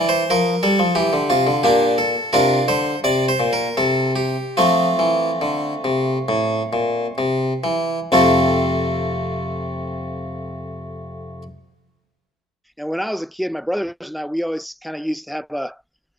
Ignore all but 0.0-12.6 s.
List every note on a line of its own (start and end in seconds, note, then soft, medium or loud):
0.00 0.21 E3 medium
0.09 0.30 C5 medium
0.30 0.54 F3 medium
0.30 0.63 A#4 medium
0.63 0.78 G3 medium
0.63 0.90 A4 medium
0.79 0.95 F3 medium
0.95 1.11 E3 medium
0.95 1.28 G4 medium
1.13 1.28 D3 medium
1.30 1.45 C3 medium
1.30 1.63 F4 medium
1.47 1.62 D3 medium
1.63 2.14 A#2 medium
1.63 1.96 A#3 medium
1.63 1.96 D4 medium
1.63 1.93 G4 medium
1.98 2.33 A4 medium
2.33 2.58 C3 medium
2.33 2.66 D4 medium
2.33 2.66 F4 medium
2.33 2.62 A#4 medium
2.68 2.93 D3 soft
2.68 2.98 C5 medium
3.04 3.30 C3 medium
3.04 3.24 D5 medium
3.29 3.52 C5 medium
3.40 3.67 A#2 soft
3.53 3.74 A#4 medium
3.77 4.35 C3 medium
3.77 4.11 A4 medium
4.16 4.57 G4 medium
4.57 4.87 F3 soft
4.57 7.14 A3 soft
4.57 7.14 C4 soft
4.57 6.79 F4 medium
4.99 5.29 E3 soft
5.41 5.72 D3 soft
5.84 6.16 C3 soft
6.28 6.61 A2 soft
6.73 7.05 A#2 soft
7.18 7.51 C3 soft
7.64 7.98 E3 soft
8.12 11.42 F2 medium
8.12 11.42 C3 soft
8.12 11.42 A3 soft
8.12 11.42 C4 soft
8.12 11.43 F4 soft
8.12 11.43 A4 soft